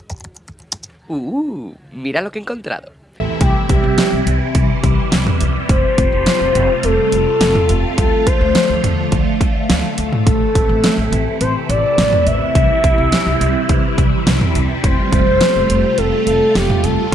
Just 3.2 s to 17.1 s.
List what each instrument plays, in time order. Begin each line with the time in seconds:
Already playing: string machine C3 E3 A3 E4, analog synth lead A4
3.41 upright bass C2, string machine E3 G3, analog synth lead G4, kick, closed hi-hat
3.69 upright bass C2, analog synth lead G4, kick, closed hi-hat
3.84 upright bass C2
3.98 snare, closed hi-hat
4.12 upright bass C2
4.27 upright bass C2, closed hi-hat
4.55 upright bass C2, kick, closed hi-hat
4.84 upright bass C2, kick, closed hi-hat
5.12 upright bass C2, snare, closed hi-hat
5.27 mid tom
5.41 upright bass C2, closed hi-hat
5.69 upright bass F1, string machine C3 A3 F4, analog synth lead C5, kick, closed hi-hat
5.98 upright bass F1, kick, closed hi-hat
6.12 upright bass F1
6.26 snare, closed hi-hat
6.41 upright bass F1
6.55 upright bass F1, closed hi-hat
6.83 upright bass F1, analog synth lead A4, closed hi-hat
7.12 upright bass F1, closed hi-hat
7.41 upright bass F1, snare, closed hi-hat
7.55 mid tom
7.69 upright bass F1, closed hi-hat
7.98 upright bass D2, string machine D3 F3, analog synth lead A4, kick, closed hi-hat
8.27 upright bass D2, analog synth lead C5, kick, closed hi-hat
8.41 upright bass D2
8.55 snare, closed hi-hat
8.69 upright bass D2
8.84 upright bass D2, closed hi-hat, mid tom
9.12 upright bass D2, kick, closed hi-hat
9.41 upright bass D2, kick, closed hi-hat
9.69 upright bass D2, snare, closed hi-hat
9.98 upright bass D2, closed hi-hat
10.13 mid tom
10.26 upright bass A1, string machine C3 E3 E4, analog synth lead A4, kick, closed hi-hat
10.55 upright bass A1, kick, closed hi-hat
10.69 upright bass A1
10.84 snare, closed hi-hat
10.98 upright bass A1
11.12 upright bass A1, closed hi-hat
11.41 upright bass A1, analog synth lead C5, closed hi-hat
11.69 upright bass A1, analog synth lead D5, closed hi-hat
11.98 upright bass A1, snare, closed hi-hat
12.13 mid tom
12.26 upright bass A1, analog synth lead E5, closed hi-hat
12.55 upright bass C2, string machine G3, kick, closed hi-hat
12.84 upright bass C2, kick, closed hi-hat
12.98 upright bass C2
13.12 snare, closed hi-hat
13.26 upright bass C2
13.41 upright bass C2, closed hi-hat
13.69 upright bass C2, kick, closed hi-hat
13.98 upright bass C2, kick, closed hi-hat
14.26 upright bass C2, snare, closed hi-hat
14.41 mid tom
14.55 upright bass C2, closed hi-hat
14.83 upright bass F1, string machine A3 F4, analog synth lead C5, kick, closed hi-hat
15.13 upright bass F1, kick, closed hi-hat
15.27 upright bass F1
15.41 snare, closed hi-hat
15.55 upright bass F1
15.70 upright bass F1, closed hi-hat
15.98 upright bass F1, analog synth lead A4, closed hi-hat
16.26 upright bass F1, analog synth lead A4, closed hi-hat
16.55 upright bass F1, analog synth lead G4, snare, closed hi-hat
16.70 mid tom
16.83 upright bass F1, analog synth lead A4, closed hi-hat